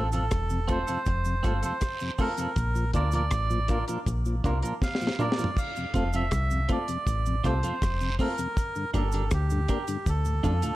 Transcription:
Already playing: fingered electric bass A1
0.12 tonewheel organ F2 C3, clean electric guitar C4 F4 A4, melodica A4, closed hi-hat, cabasa
0.31 fingered electric bass E1, kick, cross-stick, closed hi-hat, cabasa
0.50 tonewheel organ F2 C3, cabasa
0.68 tonewheel organ A3 C4 F4, clean electric guitar C4 F4 A4, kick, closed hi-hat, cabasa
0.72 melodica C5
0.87 tonewheel organ F2 C3, clean electric guitar C4 F4 A4, closed hi-hat, cabasa
1.06 fingered electric bass F1, kick, closed hi-hat, cabasa
1.25 tonewheel organ F2 C3, cabasa
1.43 fingered electric bass G1, tonewheel organ A3 C4 F4, clean electric guitar C4 F4 A4, kick, cross-stick, closed hi-hat, cabasa
1.62 tonewheel organ F2 C3, clean electric guitar C4 F4 A4, melodica C5, closed hi-hat, cabasa
1.81 kick, cross-stick, closed hi-hat, cabasa, long guiro
2.00 tonewheel organ F2 C3, cabasa
2.14 melodica C5
2.18 tonewheel organ A3 C4 F4, clean electric guitar C4 F4 A4, melodica A#4, kick, open hi-hat, cabasa
2.37 tonewheel organ F2 C3, clean electric guitar C4 F4 A4, closed hi-hat, cabasa
2.56 fingered electric bass A#1, kick, closed hi-hat, cabasa
2.75 tonewheel organ A#2 F3, cabasa
2.93 fingered electric bass D2, tonewheel organ A#3 D4 F4, clean electric guitar D4 F4 A#4, melodica D5, kick, closed hi-hat, cabasa
3.12 tonewheel organ A#2 F3, clean electric guitar D4 F4 A#4, melodica D5, closed hi-hat, cabasa
3.31 fingered electric bass A1, kick, cross-stick, closed hi-hat, cabasa
3.50 tonewheel organ A#2 F3, cabasa
3.68 tonewheel organ A#3 D4 F4, clean electric guitar D4 F4 A#4, kick, closed hi-hat, cabasa
3.88 tonewheel organ A#2 F3, clean electric guitar D4 F4 A#4, closed hi-hat, cabasa
4.06 fingered electric bass A#1, kick, closed hi-hat, cabasa
4.25 tonewheel organ A#2 F3, cabasa
4.44 fingered electric bass C2, tonewheel organ A#3 D4 F4, clean electric guitar D4 F4 A#4, kick, closed hi-hat, cabasa
4.62 tonewheel organ A#2 F3, clean electric guitar D4 F4 A#4, closed hi-hat, cabasa
4.82 melodica F5, kick, snare, cabasa, long guiro
4.95 snare
5.01 tonewheel organ A#2 F3, cabasa
5.07 snare
5.19 tonewheel organ A#3 D4 F4, clean electric guitar D4 F4 A#4, melodica D5, mid tom, cabasa
5.32 snare
5.38 tonewheel organ A#2 F3, clean electric guitar D4 F4 A#4, cabasa
5.44 floor tom
5.57 melodica F5, kick, crash, cabasa
5.76 tonewheel organ F2 C3, cabasa
5.94 fingered electric bass F1, tonewheel organ A3 C4 F4, clean electric guitar C4 F4 A4, kick, closed hi-hat, cabasa
6.13 tonewheel organ F2 C3, clean electric guitar C4 F4 A4, melodica E5, closed hi-hat, cabasa
6.31 fingered electric bass C2, kick, cross-stick, closed hi-hat, cabasa
6.51 tonewheel organ F2 C3, cabasa
6.69 tonewheel organ A3 C4 F4, clean electric guitar C4 F4 A4, melodica D5, kick, closed hi-hat, cabasa
6.88 tonewheel organ F2 C3, closed hi-hat, cabasa
7.07 fingered electric bass A1, kick, closed hi-hat, cabasa
7.26 tonewheel organ F2 C3, cabasa
7.44 fingered electric bass C2, tonewheel organ A3 C4 F4, clean electric guitar C4 F4 A4, melodica C5, kick, cross-stick, closed hi-hat, cabasa
7.63 tonewheel organ F2 C3, clean electric guitar C4 F4 A4, closed hi-hat, cabasa
7.82 fingered electric bass F1, kick, cross-stick, closed hi-hat, cabasa, long guiro
8.01 tonewheel organ F2 C3, cabasa
8.19 tonewheel organ A3 C4 F4, clean electric guitar C4 F4 A4, melodica A#4, kick, open hi-hat, cabasa
8.38 tonewheel organ F2 C3, closed hi-hat, cabasa
8.57 kick, closed hi-hat, cabasa
8.75 tonewheel organ G2 D3, cabasa
8.94 fingered electric bass G1, tonewheel organ A#3 D4 G4, clean electric guitar D4 G4 A#4, melodica A4, kick, closed hi-hat, cabasa
9.12 tonewheel organ G2 D3, clean electric guitar D4 G4 A#4, closed hi-hat, cabasa
9.31 fingered electric bass D2, melodica G4, kick, cross-stick, closed hi-hat, cabasa
9.50 tonewheel organ G2 D3, cabasa
9.68 tonewheel organ A#3 D4 G4, clean electric guitar D4 G4 A#4, kick, closed hi-hat, cabasa
9.88 tonewheel organ G2 D3, closed hi-hat, cabasa
10.06 fingered electric bass D2, melodica A4, kick, closed hi-hat, cabasa
10.25 tonewheel organ D2 A2, cabasa
10.43 fingered electric bass F2, tonewheel organ A3 D4 F4, clean electric guitar D4 F4 A4, kick, closed hi-hat, cabasa
10.62 tonewheel organ D2 A2, clean electric guitar D4 F4 A4, closed hi-hat, cabasa

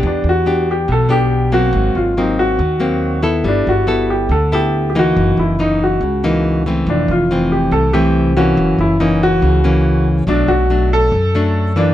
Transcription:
Already playing: nylon-string guitar B3 D4 G4
0.03 upright bass E2, nylon-string guitar E3
0.07 grand piano D4
0.24 upright bass E2
0.29 grand piano F#4
0.46 nylon-string guitar B3 D4 G4
0.71 grand piano G4
0.88 upright bass B1, nylon-string guitar B2, grand piano A4
1.09 nylon-string guitar B3 D4 G4, grand piano G4
1.52 nylon-string guitar F#3 A#3 C4, grand piano F#4
1.73 upright bass G#1, nylon-string guitar G#2
1.95 upright bass G#1, grand piano F4
2.17 nylon-string guitar F#3 A#3 C4, grand piano D#4
2.39 grand piano F#4
2.59 upright bass D#2, nylon-string guitar D#3
2.80 nylon-string guitar F#3 A#3 C4
3.22 nylon-string guitar B3 E4 A4
3.44 upright bass G1, nylon-string guitar G3
3.48 grand piano D4
3.67 upright bass G1, grand piano F#4
3.87 nylon-string guitar B3 E4 A4
4.10 grand piano G4
4.29 upright bass D2, nylon-string guitar D3, grand piano A4
4.52 nylon-string guitar B3 E4 A4, grand piano G4
4.90 grand piano G4
4.95 nylon-string guitar E3 A#3 D#4, grand piano F#4
5.17 upright bass F#1, nylon-string guitar F#2
5.37 upright bass F#1, grand piano E4
5.59 nylon-string guitar E3 A#3 D#4, grand piano D#4
5.83 grand piano F#4
6.01 upright bass C#2, nylon-string guitar C#3
6.24 nylon-string guitar E3 A#3 D#4
6.66 nylon-string guitar E3 A3 C4
6.87 upright bass F1, nylon-string guitar F2, grand piano D4
7.08 upright bass F1, grand piano F4
7.31 nylon-string guitar E3 A3 C4
7.52 grand piano G4
7.72 upright bass C2, nylon-string guitar C3, grand piano A4
7.93 nylon-string guitar E3 A3 C4, grand piano G4
8.37 nylon-string guitar E3 A#3 C#4, grand piano F#4
8.57 upright bass F#1, nylon-string guitar F#2
8.79 upright bass F#1, grand piano E4
9.00 nylon-string guitar E3 A#3 C#4, grand piano D#4
9.23 grand piano F#4
9.42 upright bass C#2, nylon-string guitar C#3
9.64 nylon-string guitar E3 A#3 C#4
10.27 upright bass B1, nylon-string guitar B2 F#3 A3 D4, grand piano D4
10.48 upright bass B1, grand piano F#4
10.70 nylon-string guitar F#3 A3 D4
10.93 grand piano A4
11.12 upright bass F#2, nylon-string guitar F#2
11.35 nylon-string guitar F#3 A3 D4
11.76 nylon-string guitar E3 A#3 D4, grand piano D4

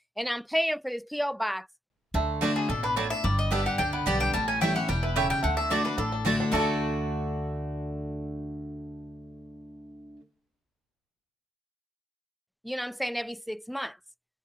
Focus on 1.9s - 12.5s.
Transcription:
2.14 upright bass D2, steel-string acoustic guitar D3, five-string banjo A3
2.41 steel-string acoustic guitar D3 A3 D4 F#4, mandolin A3 F#4 D5 A5, five-string banjo D4
2.56 five-string banjo D4, mandolin G#4
2.69 upright bass A1, steel-string acoustic guitar B2, five-string banjo D4, mandolin A4
2.83 five-string banjo D4, mandolin B4
2.96 steel-string acoustic guitar A2, mandolin A3 F#4 C#5 D5 A5, five-string banjo D4
3.10 five-string banjo D4, mandolin E5
3.24 upright bass G1, steel-string acoustic guitar G2, five-string banjo G3, mandolin D5
3.39 mandolin D#5
3.51 steel-string acoustic guitar G3 B3 D4 G4, mandolin B3 G4 D5 E5 G5, five-string banjo D4
3.66 five-string banjo G4, mandolin F#5
3.78 upright bass C#2, steel-string acoustic guitar D3, five-string banjo D4, mandolin G5
3.93 five-string banjo B3, mandolin B4
4.06 upright bass B1, steel-string acoustic guitar G3 B3 D4 G4, mandolin B3 G4 D5 G5, five-string banjo G4
4.20 five-string banjo D4, mandolin G5
4.34 upright bass A1, steel-string acoustic guitar A2, five-string banjo G3, mandolin A5
4.48 five-string banjo C#4, mandolin G#5
4.61 steel-string acoustic guitar E3 G3 C#4 E4, mandolin A3 E4 C#5 G5, five-string banjo E4
4.75 steel-string acoustic guitar C#4 E4, five-string banjo G4, mandolin F#5
4.89 upright bass E1, steel-string acoustic guitar B2, five-string banjo G3, mandolin G5
5.03 five-string banjo E4, mandolin B4
5.16 steel-string acoustic guitar C#3, mandolin A3 E4 C#5 E5 G5, five-string banjo G4
5.30 five-string banjo G3, mandolin G5
5.43 upright bass D2, steel-string acoustic guitar D3, five-string banjo A3, mandolin F#5
5.57 five-string banjo D4, mandolin E5
5.70 steel-string acoustic guitar D3 A3 D4 F#4, mandolin A3 F#4 D5 A5, five-string banjo D4
5.84 five-string banjo D4, steel-string acoustic guitar D4 F#4, mandolin B4
5.98 upright bass A1, steel-string acoustic guitar A2, five-string banjo D4, mandolin A4
6.12 five-string banjo D4
6.25 steel-string acoustic guitar D3 A3 D4 F#4, mandolin A3 F#4 D5 A5, five-string banjo D4
6.40 five-string banjo D4
6.52 upright bass D2, steel-string acoustic guitar D3 A3 D4 F#4, mandolin A3 F#4 A4 D5 A5, five-string banjo A3 D4
6.57 five-string banjo F#4 A4

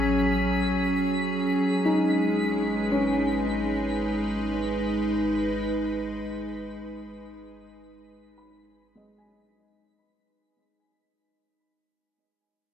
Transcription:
Already playing: analog synth bass A1, ambient pad F#3 C#4 G#4, synth texture B6
1.65 analog synth bass G#1, ambient pad G#3
1.85 felt piano D#4
2.48 ambient pad B4
2.53 ambient pad D#4
2.91 felt piano C#4
8.38 felt piano B5
8.95 felt piano G#3 D#5
9.18 felt piano G#5

